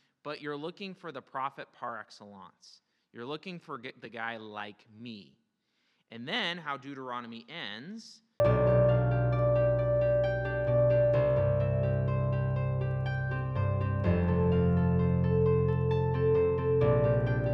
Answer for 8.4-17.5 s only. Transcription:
harp
Already playing: D4 G4 G5
8.44 B1 D5
8.66 B2 G4
8.88 D4 F5
9.11 G4
9.32 D5
9.55 G4
9.79 D5
10.01 G4
10.24 G5
10.45 D4 G4
10.67 B2 D5
10.90 D4 G4
11.13 C2 C5
11.36 G2 G4
11.60 C4 E5
11.83 G4
12.08 C5
12.32 G4
12.56 C5
12.81 G4
13.06 G5
13.31 C4 G4
13.55 G2 C5
13.80 C4 G4
14.04 F1 F2 C5
14.28 C3 A4
14.52 C4 F5
14.77 A4
14.99 C5
15.24 A4
15.46 C5
15.68 A4
15.91 A5
16.14 C4 A4
16.34 C3 C5
16.58 C4 A4
16.81 A#1 D5
17.04 A#2 G4
17.26 D4 G5
17.46 G4

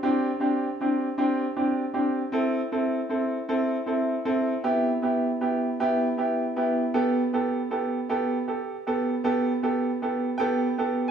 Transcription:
upright piano
0.03 C4 D4 G4
0.40 C4 D4 G4
0.81 C4 D4 G4
1.18 C4 D4 G4
1.57 C4 D4 G4
1.94 C4 D4 G4
2.32 C4 E4 A4
2.72 C4 E4 A4
3.09 C4 E4 A4
3.49 C4 E4 A4
3.86 C4 E4 A4
4.25 C4 E4 A4
4.64 B3 E4 G4
5.02 B3 E4 G4
5.41 B3 E4 G4
5.80 B3 E4 G4
6.17 B3 E4 G4
6.56 B3 E4 G4
6.94 B3 G4 A4
7.33 B3 G4 A4
7.71 B3 G4 A4
8.09 B3 G4 A4
8.48 G4 A4
8.87 B3 G4 A4
9.24 B3 G4 A4
9.62 B3 G4 A4
10.02 B3 G4 A4
10.38 B3 G4 A4 G5
10.78 B3 G4 A4

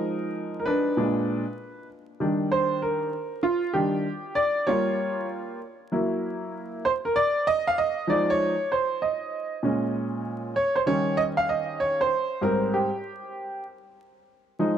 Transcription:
upright piano
Already playing: F3 G#3 D#4 A#4
0.60 A#4
0.66 D4 B4
0.97 A#2 G#3 D4
2.20 D#3 G3 D4
2.52 C5
2.82 A#4
3.43 F4
3.73 D#3 G3 D4 G4
4.35 D5
4.67 G3 A#3 F4 C#5
5.92 F#3 A#3 E4
6.85 C5
7.05 A#4
7.16 D5
7.47 D#5
7.67 F5
7.78 D#5
8.07 F3 G#3 D#4 D5
8.30 C#5
8.72 C5
9.02 D#5
9.63 A#2 G#3 C#4
10.56 C#5
10.76 C5
10.86 D#3 G3 C#4 C#5
11.17 D#5
11.37 F5
11.49 D#5
11.80 C#5
12.01 C5
12.41 G#2 G3 C4 A#4
12.74 G4
14.59 F3 G#3 D#4

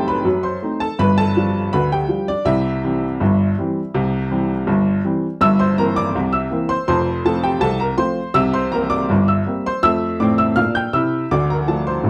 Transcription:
upright piano
Already playing: F#1 F#2 A3 C4 D#4 G4 A4 C5 G5 A5 C6
0.08 B4 B5
0.25 F#2 F#3
0.43 C5 C6
0.62 A3 C4 D#4
0.80 A4 A5
0.99 G1 G2 B4 B5
1.18 A4 A5
1.37 F3 G3 D4
1.73 D2 D3 B4 B5
1.92 G4 G5
2.09 F3 G3 D4
2.28 D4 D5
2.45 C2 C3 E4 E5
2.84 E3 G3 C4
3.20 G1 G2
3.59 E3 G3 C4
3.94 C2 C3
4.31 E3 G3 C4
4.67 G1 G2
5.05 E3 G3 C4
5.41 G1 G2 E5 E6
5.59 C5 C6
5.78 E3 A#3 C4 A#4 A#5
5.96 D5 D6
6.15 C2 C3
6.33 E5 E6
6.51 E3 A#3 C4
6.69 C5 C6
6.88 F1 F2 C5 C6
7.25 F3 A3 C4 A4 A5
7.43 G4 G5
7.60 C2 C3 A4 A5
7.80 A#4 A#5
7.98 F3 A3 C4 C5 C6
8.34 C2 C3 E5 E6
8.54 C5 C6
8.72 G3 A#3 C4 A#4 A#5
8.90 D5 D6
9.09 G1 G2
9.28 E5 E6
9.46 G3 A#3 C4
9.66 C5 C6
9.83 F2 A3 E5 E6
10.20 A2 C4 D5 D6
10.38 E5 E6
10.56 A#2 D4 F5 F6
10.75 G5 G6
10.93 C3 E4 E5 E6
11.31 D2 D3 D5 D6
11.50 A#4 A#5
11.68 F3 A3 D4 A4 A5
11.87 C5 C6
12.04 A1 A2

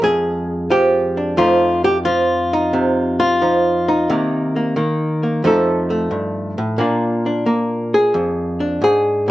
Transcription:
hollow-body jazz guitar
Already playing: F3 G#3 D4
0.02 F2 G#4
0.70 F3 G4
1.17 D4
1.37 F2 F3 A3 D#4 F4
1.84 G4
2.05 F3 F4
2.53 D#4
2.73 C3
3.20 F4
3.42 F3 D#4
3.88 D#4
4.10 C3 D#3 A#3
4.56 A#3
4.76 D#3 A#3
5.23 A#3
5.44 F2 F3 A3 D#4 A4
5.90 A3
6.11 G2
6.58 A2
6.78 A#2 A#3 D4 F4
7.26 D4
7.46 A#3
7.94 G#4
8.14 F2
8.60 D4
8.82 G#2 G#4
9.28 A#2

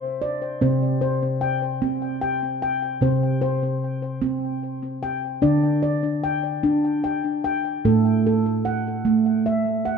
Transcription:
handpan
Already playing: C3 C5
0.22 D5
0.61 C3 C4 C5
1.01 C5
1.41 G5
1.82 C4
2.21 G5
2.62 G5
3.01 C3 C4 C5
3.42 C5
4.22 C4
5.03 G5
5.42 D3 D4 D5
5.83 D5
6.24 G5
6.63 D4
7.04 G5
7.44 G5
7.85 A2 A3 A4
8.27 A4
8.65 F#5
9.05 A3
9.46 E5
9.85 F#5

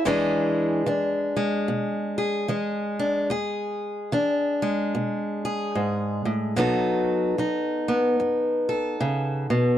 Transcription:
steel-string acoustic guitar
0.05 E2 E3 G#3 D4 G#4
0.86 E3 D4
1.36 G#3
1.68 B2
2.18 G#4
2.48 E3 G#3
2.99 D4
3.30 E2 G#4
4.12 E3 D4
4.62 G#3
4.95 B2
5.45 G#4
5.75 G#2
6.25 A2
6.56 B2 F#3 B3 D#4 A4
7.38 F#3 D#4
7.88 B3
8.20 F#2
8.69 A4
9.00 C#3
9.50 B2

